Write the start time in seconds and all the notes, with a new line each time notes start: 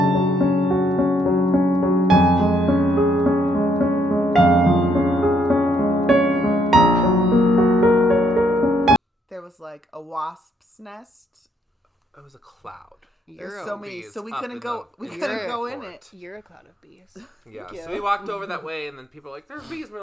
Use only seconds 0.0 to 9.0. Already playing: C#3 F#3 C#4 F#4 A4 A5
0.14 F#3
0.41 C#4
0.71 F#4
0.98 C#4
1.26 F#3
1.54 C#4
1.83 F#3
2.10 F2 G#5
2.39 G#3
2.68 C#4
2.97 G#4
3.26 C#4
3.55 G#3
3.81 C#4
4.11 G#3
4.36 F2 F5
4.66 F3
4.95 C#4
5.23 G#4
5.50 C#4
5.79 G#3
6.09 C#4 C#5
6.44 G#3
6.73 A#1 A#5
7.03 F#3
7.32 A#3
7.58 F#4
7.83 A#4
8.10 C#5
8.36 A#4
8.63 C#4
8.88 D#2 G#5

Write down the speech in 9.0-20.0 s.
there was like a wasp's nest. It was a cloud. You're There's so many, so we couldn't go. the- we in couldn't go in it. you're a cloud of bees. Yeah, you. so we walked over that way, and then people were like, "There's bees." And we're